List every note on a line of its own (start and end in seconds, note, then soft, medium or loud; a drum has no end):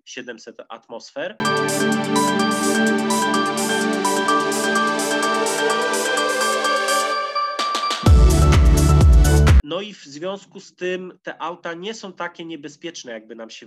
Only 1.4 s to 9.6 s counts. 1.40 4.24 D3 medium
1.40 4.25 G3 medium
1.40 4.24 A3 medium
1.40 4.25 G4 medium
1.40 4.24 A4 medium
1.40 riser medium
1.45 1.77 A3 medium
1.45 1.77 D4 medium
1.45 1.77 G4 medium
1.45 1.77 D5 medium
1.45 1.77 G5 medium
1.45 1.58 D6 medium
1.45 1.77 G6 medium
1.45 closed hi-hat soft
1.57 closed hi-hat soft
1.69 open hi-hat loud
1.80 2.25 A3 medium
1.80 2.25 D4 medium
1.80 2.25 G4 medium
1.80 2.25 D5 medium
1.80 2.25 G5 medium
1.80 2.25 G6 medium
1.80 closed hi-hat soft
1.92 closed hi-hat soft
2.04 closed hi-hat soft
2.16 2.29 B5 medium
2.16 open hi-hat loud
2.27 2.37 A3 medium
2.27 2.37 D4 medium
2.27 2.37 G4 medium
2.27 2.37 D5 medium
2.27 2.37 G5 medium
2.27 2.37 G6 medium
2.27 closed hi-hat medium
2.39 2.72 A3 medium
2.39 2.72 D4 medium
2.39 2.72 G4 medium
2.39 2.72 D5 medium
2.39 2.72 G5 loud
2.39 2.52 D6 medium
2.39 2.72 G6 loud
2.39 closed hi-hat medium
2.51 open hi-hat medium
2.63 open hi-hat loud
2.75 3.19 A3 medium
2.75 3.19 D4 medium
2.75 3.19 G4 medium
2.75 3.19 D5 medium
2.75 3.19 G5 medium
2.75 3.19 G6 medium
2.75 closed hi-hat medium
2.87 closed hi-hat medium
2.98 closed hi-hat soft
3.10 3.23 B5 medium
3.10 open hi-hat loud
3.22 3.32 A3 medium
3.22 3.32 D4 medium
3.22 3.32 G4 medium
3.22 3.32 D5 medium
3.22 3.32 G5 medium
3.22 3.32 G6 medium
3.22 closed hi-hat soft
3.34 3.66 A3 medium
3.34 3.66 D4 medium
3.34 3.66 G4 medium
3.34 3.66 D5 medium
3.34 3.66 G5 loud
3.34 3.47 D6 medium
3.34 3.66 G6 loud
3.34 closed hi-hat medium
3.46 closed hi-hat soft
3.57 open hi-hat loud
3.69 4.14 A3 medium
3.69 4.14 D4 medium
3.69 4.14 G4 medium
3.69 4.14 D5 medium
3.69 4.14 G5 loud
3.69 4.14 G6 loud
3.69 open hi-hat medium
3.81 closed hi-hat medium
3.93 closed hi-hat soft
4.04 4.18 B5 medium
4.04 open hi-hat loud
4.16 4.26 A3 medium
4.16 4.26 D4 medium
4.16 4.26 G4 medium
4.16 4.26 D5 medium
4.16 4.26 G5 medium
4.16 4.26 G6 medium
4.16 closed hi-hat medium
4.28 7.09 D3 medium
4.28 7.09 E3 medium
4.28 4.61 A3 medium
4.28 7.09 A3 medium
4.28 4.61 D4 medium
4.28 7.09 E4 medium
4.28 4.61 G4 medium
4.28 7.09 A4 medium
4.28 4.61 D5 medium
4.28 4.61 G5 loud
4.28 4.41 D6 medium
4.28 4.61 G6 loud
4.28 closed hi-hat medium
4.40 closed hi-hat soft
4.52 open hi-hat loud
4.64 4.74 A3 medium
4.64 4.74 D4 medium
4.64 4.74 G4 medium
4.64 4.74 D5 medium
4.64 4.74 G5 medium
4.64 4.74 G6 loud
4.64 closed hi-hat medium
4.75 5.08 A3 medium
4.75 5.08 D4 medium
4.75 5.08 G4 medium
4.75 5.08 D5 medium
4.75 5.08 G5 loud
4.75 4.88 D6 medium
4.75 5.08 G6 loud
4.75 closed hi-hat medium
4.87 closed hi-hat soft
4.99 open hi-hat loud
5.11 5.21 A3 medium
5.11 5.21 D4 medium
5.11 5.21 G4 medium
5.11 5.21 D5 medium
5.11 5.21 G5 loud
5.11 5.21 G6 loud
5.11 closed hi-hat medium
5.23 5.55 A3 medium
5.23 5.55 D4 medium
5.23 5.55 G4 medium
5.23 5.55 D5 medium
5.23 5.55 G5 loud
5.23 5.36 D6 medium
5.23 5.55 G6 loud
5.23 closed hi-hat medium
5.34 closed hi-hat soft
5.46 open hi-hat loud
5.58 5.68 A3 medium
5.58 5.68 D4 medium
5.58 5.68 G4 medium
5.58 5.68 D5 medium
5.58 5.68 G5 loud
5.58 5.68 G6 loud
5.58 closed hi-hat medium
5.70 6.02 A3 loud
5.70 6.02 D4 medium
5.70 6.03 G4 medium
5.70 6.02 D5 medium
5.70 6.02 G5 loud
5.70 5.83 D6 medium
5.70 6.03 G6 loud
5.70 closed hi-hat medium
5.82 closed hi-hat soft
5.93 open hi-hat loud
6.05 6.15 A3 medium
6.05 6.15 D4 medium
6.05 6.15 G4 medium
6.05 6.15 D5 medium
6.05 6.15 G5 loud
6.05 6.15 G6 loud
6.05 closed hi-hat medium
6.17 6.39 A3 loud
6.17 6.39 D4 medium
6.17 6.39 G4 medium
6.17 6.39 D5 medium
6.17 6.39 G5 loud
6.17 6.30 D6 medium
6.17 6.39 G6 loud
6.17 closed hi-hat medium
6.29 open hi-hat medium
6.41 6.62 A3 loud
6.41 6.62 D4 medium
6.41 6.62 G4 medium
6.41 6.62 D5 medium
6.41 6.62 G5 loud
6.41 6.54 D6 medium
6.41 6.63 G6 loud
6.41 open hi-hat loud
6.52 closed hi-hat medium
6.64 6.86 A3 medium
6.64 6.86 D4 medium
6.64 6.86 G4 medium
6.64 6.86 D5 medium
6.64 6.86 G5 loud
6.64 6.77 D6 loud
6.64 6.86 G6 loud
6.64 closed hi-hat medium
6.76 closed hi-hat soft
6.88 7.10 A3 loud
6.88 7.10 D4 medium
6.88 7.10 G4 medium
6.88 7.10 D5 medium
6.88 7.10 G5 loud
6.88 7.01 D6 medium
6.88 7.10 G6 loud
6.88 open hi-hat loud
7.00 closed hi-hat medium
7.12 7.25 D6 medium
7.35 7.48 D6 medium
7.59 7.72 D6 medium
7.59 snare medium
7.75 snare medium
7.83 7.96 D6 loud
7.90 snare medium
8.06 8.39 D2 loud
8.06 8.39 D4 loud
8.06 8.39 E4 medium
8.06 8.39 F#4 medium
8.06 8.39 A4 medium
8.06 8.39 E5 loud
8.06 8.39 E6 loud
8.06 kick loud
8.06 closed hi-hat medium
8.06 crash loud
8.06 impact medium
8.06 shaker soft
8.18 closed hi-hat soft
8.30 open hi-hat loud
8.30 shaker medium
8.42 8.87 D2 loud
8.42 8.86 D4 medium
8.42 8.86 E4 medium
8.42 8.86 F#4 medium
8.42 8.86 A4 medium
8.42 8.86 E5 loud
8.42 8.86 E6 loud
8.42 closed hi-hat medium
8.42 shaker soft
8.53 kick loud
8.53 clap loud
8.53 closed hi-hat medium
8.53 shaker soft
8.65 closed hi-hat soft
8.65 shaker soft
8.77 open hi-hat loud
8.77 shaker medium
8.89 9.22 D2 loud
8.89 9.21 D4 medium
8.89 9.22 E4 medium
8.89 9.22 F#4 medium
8.89 9.22 A4 medium
8.89 9.21 E5 medium
8.89 9.22 E6 loud
8.89 closed hi-hat medium
8.89 shaker soft
9.01 kick loud
9.01 closed hi-hat medium
9.01 shaker soft
9.13 closed hi-hat soft
9.13 shaker soft
9.24 9.57 D2 medium
9.24 9.36 D4 medium
9.24 9.36 E4 medium
9.24 9.36 F#4 medium
9.24 9.36 A4 medium
9.24 9.36 F#5 medium
9.24 9.36 F#6 medium
9.24 open hi-hat loud
9.24 shaker medium
9.36 closed hi-hat medium
9.36 shaker soft
9.48 kick loud
9.48 clap loud
9.48 closed hi-hat medium
9.48 shaker soft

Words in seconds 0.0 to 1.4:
700 atmosfer.